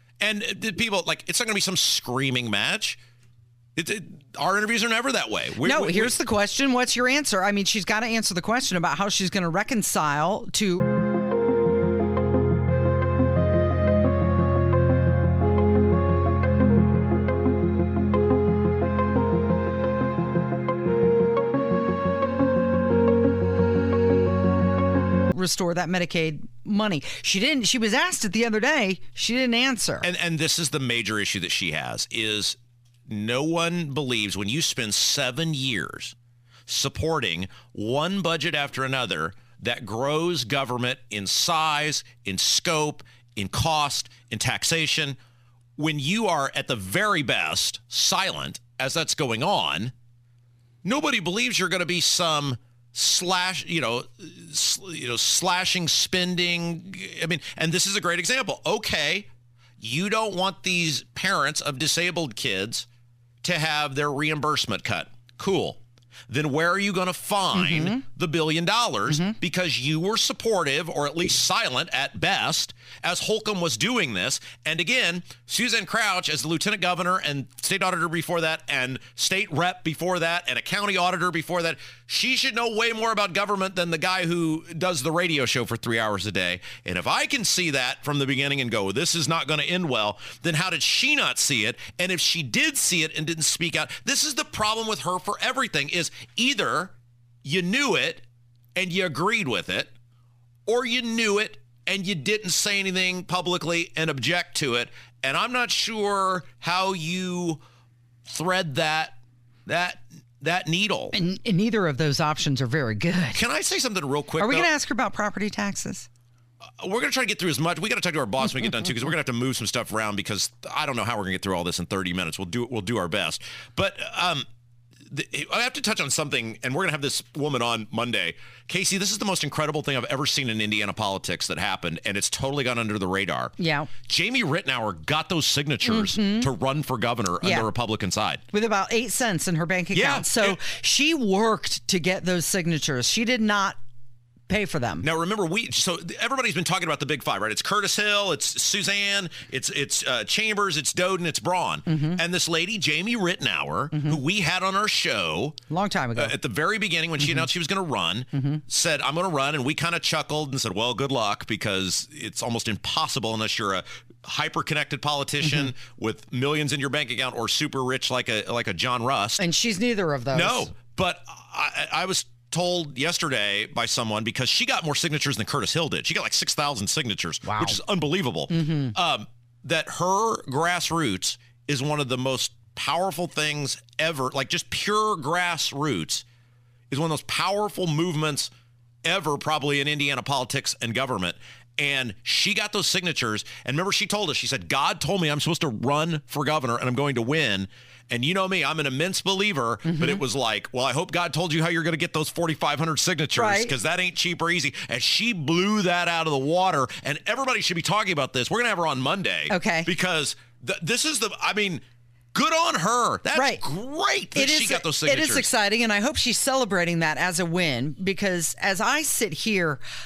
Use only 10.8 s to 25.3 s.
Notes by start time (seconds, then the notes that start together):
Already playing: F2 C3 G#3 F4 C5 G#5
10.80 F3
10.97 F3
11.14 F4
11.31 A#4 C5
11.48 C4
11.66 F3
11.82 F3
12.00 F4 G#4
12.17 C5
12.34 C4
12.51 F3
12.68 F3 C5
12.85 F4
13.02 C5
13.19 C4
13.36 F3 D#5
13.54 F3
13.71 F4
13.87 C5
14.04 C4 C#5
14.21 F3
14.38 F3
14.55 F4
14.73 C5
14.90 C4
15.07 F3
15.24 F3
15.41 F4 G#4
15.58 C5
15.75 C4
15.92 F3 C#5
16.09 F3
16.26 F4
16.43 C5
16.60 C4
16.70 A#4
16.77 F3 G#4
16.94 F3
17.11 F4
17.28 C5
17.45 C4
17.62 F3
17.79 F3
17.96 F4
18.13 G#4 C5
18.30 C4
18.48 F3
18.65 F3
18.81 F4 C5
18.99 C5
19.16 C4 A#4
19.33 F3
19.50 F3 C5
19.67 F4
19.84 C5
20.01 C4
20.18 F3
20.35 F3
20.52 F4
20.68 C5
20.86 F#2 F#3 A#3 A#4
21.03 F#3
21.16 F#3 C#4
21.37 C#5
21.54 C#4 C#5
21.71 F#3
21.88 F#3
22.05 F#3
22.22 C5 C#5
22.39 C#4 F#4
22.56 F#3
22.73 F#3
22.90 F#3 A#4
23.08 C#5
23.24 C#4
23.42 F#3
23.52 C5
23.58 F#3 A#4
23.75 F#3
23.93 C#5
24.10 C#4
24.26 F#3 C#5
24.44 F#3
24.61 F#3
24.78 C#5
24.94 C#4 C5
25.12 F#3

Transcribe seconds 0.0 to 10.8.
And uh, people, like, it's not going to be some screaming match. It, it, our interviews are never that way. We- no, we- here's the question. What's your answer? I mean, she's got to answer the question about how she's going to reconcile to